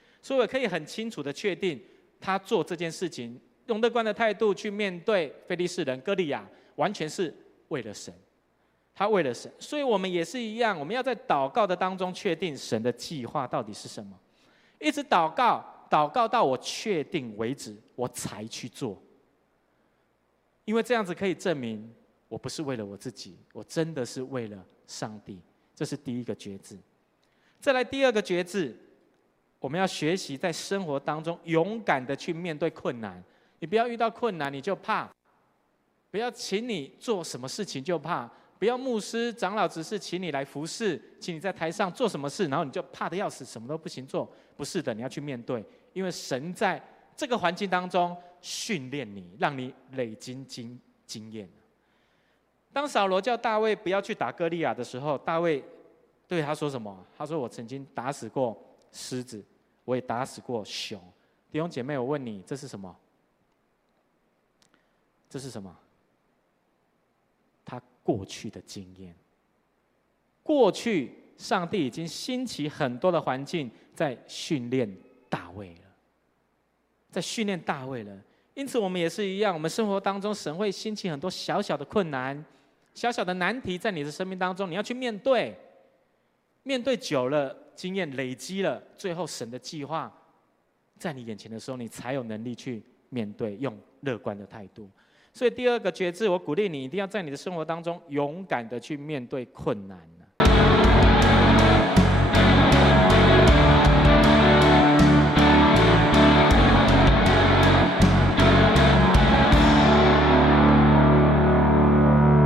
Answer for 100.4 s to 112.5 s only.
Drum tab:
CC |----------------|----------------|----------------|x---------------|
RD |x-x-x-x-x-x-x-x-|x-x-x-x-x-x-x-x-|x-x-x-x-x-x-x-x-|----------------|
SD |--------o-------|--------o-------|--------o-------|----------------|
BD |o-oo------------|o-oo------------|o--o----------o-|o---------------|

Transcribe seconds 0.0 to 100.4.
所以我可以很清楚的确定，他做这件事情，用乐观的态度去面对非利士人歌利亚，完全是为了神。他为了神，所以我们也是一样，我们要在祷告的当中确定神的计划到底是什么，一直祷告，祷告到我确定为止，我才去做。因为这样子可以证明。我不是为了我自己，我真的是为了上帝。这是第一个决志。再来第二个决志，我们要学习在生活当中勇敢的去面对困难。你不要遇到困难你就怕，不要请你做什么事情就怕，不要牧师长老只是请你来服侍，请你在台上做什么事，然后你就怕的要死，什么都不行做。不是的，你要去面对，因为神在这个环境当中训练你，让你累积经经验。当扫罗叫大卫不要去打歌利亚的时候，大卫对他说什么？他说：“我曾经打死过狮子，我也打死过熊。”弟兄姐妹，我问你，这是什么？这是什么？过去的经验。过去，上帝已经兴起很多的环境，在训练大卫了，在训练大卫了。因此，我们也是一样，我们生活当中，神会兴起很多小小的困难。小小的难题在你的生命当中，你要去面对。面对久了，经验累积了，最后神的计划在你眼前的时候，你才有能力去面对，用乐观的态度。所以第二个决志，我鼓励你一定要在你的生活当中勇敢的去面对困难。